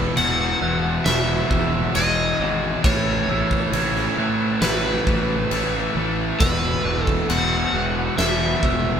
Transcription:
0.00 0.16 E2 medium
0.00 0.16 B2 medium
0.00 0.18 E3 loud
0.00 2.80 G#3 medium
0.00 2.80 B3 medium
0.00 9.00 E4 medium
0.00 0.14 B4 loud
0.00 1.04 B4 medium
0.00 0.17 E6 medium
0.17 0.53 E1 medium
0.17 0.59 E2 medium
0.17 0.60 B2 medium
0.17 0.61 E3 medium
0.17 1.09 F#5 loud
0.17 crash medium
0.60 0.97 E1 medium
0.60 1.05 E2 loud
0.60 1.06 B2 medium
0.60 1.07 E3 loud
0.60 1.51 F#6 medium
1.05 1.41 E1 loud
1.05 1.49 E2 medium
1.05 1.50 B2 loud
1.05 1.52 E3 loud
1.05 2.83 C#5 medium
1.05 1.95 E5 medium
1.05 snare loud
1.05 crash medium
1.50 1.86 E1 medium
1.50 1.94 E2 loud
1.50 1.95 B2 loud
1.50 1.96 E3 loud
1.50 1.95 E6 medium
1.50 kick medium
1.95 2.31 E1 loud
1.95 2.38 E2 medium
1.95 2.39 B2 loud
1.95 2.40 E3 medium
1.95 2.80 D#5 loud
1.95 2.84 G#6 medium
1.95 crash medium
2.39 2.75 G#1 loud
2.39 2.82 E2 medium
2.39 2.82 B2 medium
2.39 2.85 E3 medium
2.84 3.20 A1 loud
2.84 3.28 A2 medium
2.84 3.29 E3 loud
2.84 3.29 A3 medium
2.84 6.37 A3 medium
2.84 6.37 C#4 medium
2.84 9.00 B4 medium
2.84 4.59 C#5 loud
2.84 kick loud
2.84 crash medium
3.28 3.64 A1 medium
3.28 3.73 A2 medium
3.28 3.74 E3 medium
3.28 3.74 A3 medium
3.28 3.73 E6 medium
3.51 kick medium
3.72 4.08 A1 loud
3.72 4.17 A2 medium
3.72 4.18 E3 medium
3.72 4.17 A3 medium
3.72 4.18 G#6 medium
3.72 crash medium
3.96 snare soft
4.17 4.53 A2 medium
4.17 4.61 A2 medium
4.17 4.62 E3 medium
4.17 4.62 A3 loud
4.17 5.07 F#6 medium
4.62 4.97 A1 loud
4.62 5.06 A2 medium
4.62 5.07 E3 loud
4.62 5.07 A3 loud
4.62 5.91 B4 medium
4.62 snare loud
4.62 crash medium
5.07 5.42 A1 medium
5.07 5.51 A2 loud
5.07 5.51 E3 loud
5.07 5.51 A3 medium
5.07 kick medium
5.51 5.87 A1 loud
5.51 5.95 A2 medium
5.51 5.97 E3 medium
5.51 5.96 A3 loud
5.51 crash medium
5.95 6.31 A1 medium
5.95 6.38 A2 medium
5.95 6.40 E3 medium
5.95 6.38 A3 loud
6.40 6.76 E1 loud
6.40 6.83 E2 loud
6.40 6.84 B2 loud
6.40 6.85 E3 loud
6.40 9.00 G#3 medium
6.40 9.00 B3 medium
6.40 7.06 B4 loud
6.40 7.29 E6 medium
6.40 kick loud
6.40 crash medium
6.84 7.20 E1 loud
6.84 7.27 E2 medium
6.84 7.28 B2 medium
6.84 7.29 E3 medium
7.06 7.32 A4 loud
7.06 kick medium
7.28 7.64 E1 loud
7.28 7.72 E2 medium
7.28 7.72 B2 medium
7.28 7.73 E3 loud
7.28 8.18 F#5 loud
7.28 crash medium
7.72 8.08 E1 medium
7.72 8.16 E2 loud
7.72 8.17 B2 medium
7.72 8.18 E3 loud
7.72 8.63 F#6 medium
8.17 8.53 E1 loud
8.17 8.61 E2 medium
8.17 8.62 B2 medium
8.17 8.63 E3 medium
8.17 9.00 E5 loud
8.17 snare loud
8.17 crash medium
8.62 8.98 E1 medium
8.62 9.00 E2 medium
8.62 9.00 B2 loud
8.62 9.00 E3 loud
8.62 9.00 E6 medium
8.62 kick medium

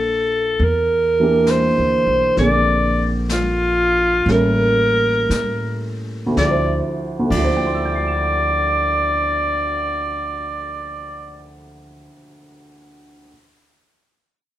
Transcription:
0.00 0.56 A#1 medium
0.00 0.60 F3 soft
0.00 0.60 A#3 soft
0.00 0.60 D4 soft
0.00 0.60 F4 medium
0.00 0.65 A4 medium
0.60 1.73 E2 medium
0.60 brush sweep soft
0.64 1.52 A#4 medium
1.20 2.37 E3 soft
1.20 2.36 A#3 soft
1.20 2.38 D4 soft
1.20 2.38 G4 medium
1.47 2.38 C5 medium
1.47 snare soft
1.47 hi-hat pedal soft
1.78 2.05 D2 medium
2.06 2.35 B1 medium
2.36 4.23 A#1 medium
2.36 4.27 D3 soft
2.36 4.27 A#3 soft
2.36 3.08 D5 medium
2.36 brush sweep soft
2.36 snare soft
2.40 4.29 C4 soft
2.40 4.29 G#4 medium
3.29 4.32 F4 medium
3.29 snare soft
3.29 hi-hat pedal medium
4.26 5.25 A1 medium
4.26 6.38 G3 soft
4.26 6.38 A3 medium
4.26 6.38 A#3 soft
4.26 6.37 C#4 soft
4.26 brush sweep soft
4.26 snare soft
4.31 6.04 A#4 medium
5.30 6.33 A2 medium
5.30 snare soft
5.30 hi-hat pedal soft
6.26 6.77 D2 medium
6.32 6.80 D3 soft
6.37 6.79 D2 medium
6.37 6.83 F3 soft
6.37 6.80 D5 medium
6.37 kick soft
6.37 snare soft
6.44 6.86 E4 soft
6.50 6.89 C5 medium
7.19 11.99 D2 medium
7.26 12.05 D3 soft
7.30 12.06 D2 medium
7.30 12.11 F3 medium
7.30 11.56 D5 medium
7.30 kick soft
7.30 crash soft
7.38 12.17 E4 soft
7.44 12.23 C5 medium
7.49 12.25 E5 soft
7.57 12.30 G5 soft
7.66 12.35 C6 soft
7.75 12.39 E6 soft
7.85 12.44 G6 soft
7.95 12.49 C7 soft
8.08 12.55 E7 soft

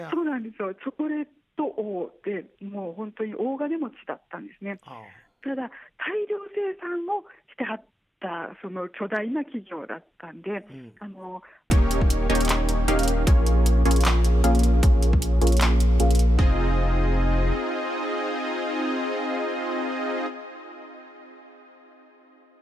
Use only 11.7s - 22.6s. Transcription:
11.71 12.28 D#1 medium
11.71 12.27 A#3 medium
11.71 12.27 C#4 medium
11.71 12.27 D#4 medium
11.71 12.27 G4 medium
11.71 12.27 C#5 loud
11.71 kick loud
11.71 closed hi-hat medium
11.91 closed hi-hat medium
12.01 kick medium
12.10 closed hi-hat medium
12.30 12.86 D#1 medium
12.30 12.86 A#3 medium
12.30 12.86 C#4 medium
12.30 12.86 D#4 medium
12.30 12.86 G4 medium
12.30 12.86 C#5 medium
12.30 closed hi-hat soft
12.35 closed hi-hat medium
12.41 closed hi-hat soft
12.45 closed hi-hat medium
12.49 clap loud
12.49 closed hi-hat medium
12.69 closed hi-hat medium
12.88 13.25 D#1 loud
12.88 13.25 A#3 medium
12.88 13.25 C#4 medium
12.88 13.25 D#4 medium
12.88 13.25 G4 medium
12.88 13.25 F5 medium
12.88 closed hi-hat medium
12.99 closed hi-hat soft
13.03 closed hi-hat medium
13.08 closed hi-hat medium
13.27 13.84 A#1 medium
13.27 13.83 A#3 medium
13.27 13.83 C#4 medium
13.27 13.83 F4 medium
13.27 13.83 G#4 medium
13.27 13.83 C#5 loud
13.27 kick loud
13.27 closed hi-hat medium
13.46 closed hi-hat medium
13.66 closed hi-hat medium
13.85 14.42 A#1 medium
13.85 14.42 A#3 medium
13.85 14.42 C#4 medium
13.85 14.42 F4 medium
13.85 14.42 G#4 medium
13.85 14.42 C#5 medium
13.85 closed hi-hat soft
13.91 closed hi-hat medium
13.96 closed hi-hat soft
14.01 closed hi-hat medium
14.05 clap loud
14.05 closed hi-hat medium
14.24 closed hi-hat medium
14.44 14.81 A#1 medium
14.44 14.81 A#3 medium
14.44 14.81 C#4 medium
14.44 14.81 F4 medium
14.44 14.81 G#4 medium
14.44 14.81 F5 medium
14.44 closed hi-hat medium
14.55 closed hi-hat soft
14.59 closed hi-hat medium
14.63 closed hi-hat medium
14.83 15.40 A#1 medium
14.83 15.39 A#3 medium
14.83 15.39 C#4 medium
14.83 15.39 F4 medium
14.83 15.39 G#4 medium
14.83 15.39 C#5 medium
14.83 kick loud
14.83 closed hi-hat medium
15.03 closed hi-hat medium
15.13 kick medium
15.22 closed hi-hat medium
15.41 15.98 A#1 medium
15.41 15.98 A#3 medium
15.41 15.98 C#4 medium
15.41 15.98 F4 medium
15.41 15.98 G#4 medium
15.41 15.98 C#5 medium
15.41 closed hi-hat soft
15.47 closed hi-hat medium
15.52 closed hi-hat soft
15.57 closed hi-hat medium
15.61 clap loud
15.61 closed hi-hat medium
15.80 closed hi-hat medium
16.00 16.37 A#1 loud
16.00 16.37 A#3 medium
16.00 16.37 C#4 medium
16.00 16.37 F4 medium
16.00 16.37 G#4 medium
16.00 16.37 F5 medium
16.00 closed hi-hat medium
16.11 closed hi-hat soft
16.15 closed hi-hat medium
16.19 closed hi-hat medium
16.39 17.52 F1 medium
16.39 20.26 C4 medium
16.39 20.26 D#4 medium
16.39 20.26 F4 medium
16.39 20.26 G#4 medium
16.39 20.26 D#5 medium
16.39 kick loud

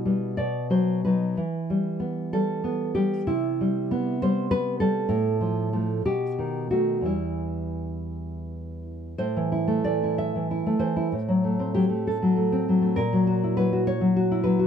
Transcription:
0.00 0.35 B2 soft
0.00 0.34 E4 medium
0.05 0.35 G3 soft
0.05 0.35 B3 soft
0.37 1.35 B2 soft
0.37 0.70 D5 medium
0.70 1.04 F#3 soft
0.70 1.03 C5 medium
1.05 1.35 F#3 soft
1.05 1.35 D#4 soft
1.05 2.29 B4 medium
1.37 3.25 E3 soft
1.70 2.32 G3 soft
2.00 2.63 B3 soft
2.33 2.94 G3 soft
2.33 2.94 A4 medium
2.64 3.27 B3 soft
2.95 3.28 G3 soft
2.95 3.27 G4 medium
3.27 5.05 C3 medium
3.27 4.17 E4 medium
3.61 4.21 G3 soft
3.91 4.50 B3 medium
4.22 4.80 G3 soft
4.22 4.50 C5 medium
4.51 5.11 B3 medium
4.51 4.79 B4 medium
4.80 5.11 G3 soft
4.80 6.01 A4 medium
5.09 6.01 A2 medium
5.41 5.72 F3 medium
5.73 6.02 F3 soft
5.73 6.02 A3 medium
6.05 7.04 B2 medium
6.05 6.69 G4 medium
6.39 6.70 D#3 soft
6.71 7.02 D#3 soft
6.71 7.03 A3 soft
6.71 7.05 F#4 medium
7.01 9.14 E2 soft
7.01 9.15 E3 soft
7.01 9.15 G3 soft
7.06 8.82 E4 medium
9.18 10.66 A2 medium
9.18 9.83 C5 medium
9.37 9.85 E3 soft
9.52 10.02 E4 soft
9.68 10.65 A3 soft
9.84 10.34 E3 soft
9.84 10.16 D5 medium
10.03 10.50 E4 soft
10.18 10.79 E5 medium
10.35 10.78 E3 soft
10.51 10.95 E4 soft
10.66 11.12 A3 soft
10.79 11.12 E3 soft
10.79 11.71 C5 medium
10.96 11.13 E4 medium
11.12 12.95 A2 medium
11.29 11.74 F#3 soft
11.44 11.75 A3 soft
11.59 12.36 C4 soft
11.74 11.89 F#3 soft
11.74 12.05 G4 medium
11.89 12.22 A3 soft
12.07 12.96 A4 medium
12.22 12.67 F#3 soft
12.37 12.81 A3 soft
12.52 12.99 C4 soft
12.69 12.99 F#3 soft
12.82 12.98 A3 medium
12.96 14.67 A#2 medium
12.96 13.54 A#4 medium
13.13 13.56 F#3 soft
13.27 13.71 F#4 medium
13.44 14.30 E4 medium
13.57 14.00 F#3 medium
13.57 13.85 B4 medium
13.73 14.15 F#4 soft
13.87 14.43 C#5 medium
14.01 14.44 F#3 soft
14.16 14.58 F#4 medium
14.31 14.67 E4 medium
14.44 14.67 F#3 soft
14.44 14.67 B4 medium
14.59 14.67 F#4 medium

